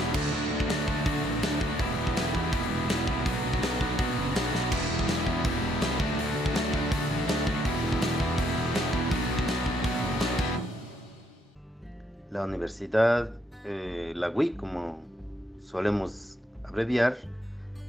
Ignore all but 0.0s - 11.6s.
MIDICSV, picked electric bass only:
0, 0, Header, 1, 2, 480
1, 0, Start_track
1, 0, Key_signature, 1, "minor"
1, 0, Tempo, 365854
1, 426, Time_signature, 4, 2, 24, 8
1, 15154, End_track
2, 0, Start_track
2, 0, Title_t, "Picked electric bass"
2, 0, Program_c, 0, 34
2, 0, Note_on_c, 0, 28, 86
2, 164, Note_off_c, 0, 28, 0
2, 187, Note_on_c, 0, 38, 92
2, 410, Note_off_c, 0, 38, 0
2, 438, Note_on_c, 0, 38, 102
2, 651, Note_off_c, 0, 38, 0
2, 659, Note_on_c, 0, 38, 93
2, 885, Note_off_c, 0, 38, 0
2, 902, Note_on_c, 0, 38, 98
2, 1350, Note_off_c, 0, 38, 0
2, 1388, Note_on_c, 0, 50, 105
2, 1610, Note_off_c, 0, 50, 0
2, 1632, Note_on_c, 0, 33, 91
2, 1852, Note_off_c, 0, 33, 0
2, 1873, Note_on_c, 0, 38, 75
2, 2093, Note_off_c, 0, 38, 0
2, 2116, Note_on_c, 0, 38, 90
2, 2334, Note_off_c, 0, 38, 0
2, 2355, Note_on_c, 0, 28, 109
2, 2574, Note_off_c, 0, 28, 0
2, 2584, Note_on_c, 0, 28, 88
2, 2808, Note_off_c, 0, 28, 0
2, 2827, Note_on_c, 0, 28, 85
2, 3049, Note_off_c, 0, 28, 0
2, 3081, Note_on_c, 0, 40, 96
2, 3297, Note_off_c, 0, 40, 0
2, 3320, Note_on_c, 0, 28, 93
2, 3536, Note_off_c, 0, 28, 0
2, 3548, Note_on_c, 0, 28, 81
2, 3770, Note_off_c, 0, 28, 0
2, 3791, Note_on_c, 0, 28, 77
2, 4011, Note_off_c, 0, 28, 0
2, 4035, Note_on_c, 0, 36, 87
2, 4254, Note_off_c, 0, 36, 0
2, 4280, Note_on_c, 0, 35, 100
2, 4496, Note_off_c, 0, 35, 0
2, 4518, Note_on_c, 0, 35, 92
2, 4735, Note_off_c, 0, 35, 0
2, 4747, Note_on_c, 0, 35, 91
2, 5192, Note_off_c, 0, 35, 0
2, 5235, Note_on_c, 0, 47, 92
2, 5453, Note_off_c, 0, 47, 0
2, 5468, Note_on_c, 0, 30, 79
2, 5690, Note_off_c, 0, 30, 0
2, 5710, Note_on_c, 0, 35, 83
2, 5931, Note_off_c, 0, 35, 0
2, 5951, Note_on_c, 0, 35, 82
2, 6171, Note_off_c, 0, 35, 0
2, 6190, Note_on_c, 0, 28, 100
2, 6411, Note_off_c, 0, 28, 0
2, 6424, Note_on_c, 0, 28, 95
2, 6647, Note_off_c, 0, 28, 0
2, 6659, Note_on_c, 0, 28, 90
2, 6885, Note_off_c, 0, 28, 0
2, 6913, Note_on_c, 0, 40, 97
2, 7132, Note_off_c, 0, 40, 0
2, 7148, Note_on_c, 0, 28, 90
2, 7357, Note_off_c, 0, 28, 0
2, 7365, Note_on_c, 0, 28, 86
2, 7597, Note_off_c, 0, 28, 0
2, 7615, Note_on_c, 0, 36, 85
2, 7842, Note_off_c, 0, 36, 0
2, 7875, Note_on_c, 0, 38, 92
2, 8088, Note_off_c, 0, 38, 0
2, 8096, Note_on_c, 0, 38, 100
2, 8323, Note_off_c, 0, 38, 0
2, 8336, Note_on_c, 0, 38, 97
2, 8563, Note_off_c, 0, 38, 0
2, 8584, Note_on_c, 0, 38, 99
2, 9030, Note_off_c, 0, 38, 0
2, 9076, Note_on_c, 0, 50, 94
2, 9294, Note_off_c, 0, 50, 0
2, 9311, Note_on_c, 0, 33, 91
2, 9531, Note_off_c, 0, 33, 0
2, 9548, Note_on_c, 0, 38, 86
2, 9770, Note_off_c, 0, 38, 0
2, 9803, Note_on_c, 0, 38, 79
2, 10018, Note_off_c, 0, 38, 0
2, 10041, Note_on_c, 0, 28, 100
2, 10256, Note_off_c, 0, 28, 0
2, 10267, Note_on_c, 0, 28, 96
2, 10489, Note_off_c, 0, 28, 0
2, 10509, Note_on_c, 0, 28, 90
2, 10730, Note_off_c, 0, 28, 0
2, 10759, Note_on_c, 0, 40, 96
2, 10975, Note_off_c, 0, 40, 0
2, 10997, Note_on_c, 0, 28, 102
2, 11214, Note_off_c, 0, 28, 0
2, 11237, Note_on_c, 0, 28, 93
2, 11455, Note_off_c, 0, 28, 0
2, 11479, Note_on_c, 0, 28, 79
2, 11696, Note_off_c, 0, 28, 0
2, 11717, Note_on_c, 0, 28, 80
2, 11935, Note_off_c, 0, 28, 0
2, 11961, Note_on_c, 0, 35, 105
2, 12177, Note_off_c, 0, 35, 0
2, 12193, Note_on_c, 0, 35, 92
2, 12413, Note_off_c, 0, 35, 0
2, 12422, Note_on_c, 0, 35, 88
2, 12870, Note_off_c, 0, 35, 0
2, 12917, Note_on_c, 0, 47, 102
2, 13135, Note_off_c, 0, 47, 0
2, 13149, Note_on_c, 0, 30, 92
2, 13371, Note_off_c, 0, 30, 0
2, 13380, Note_on_c, 0, 35, 81
2, 13606, Note_off_c, 0, 35, 0
2, 13624, Note_on_c, 0, 28, 90
2, 13848, Note_off_c, 0, 28, 0
2, 15154, End_track
0, 0, End_of_file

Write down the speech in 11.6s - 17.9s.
la universidad, eh, la WIC, como solemos abreviar,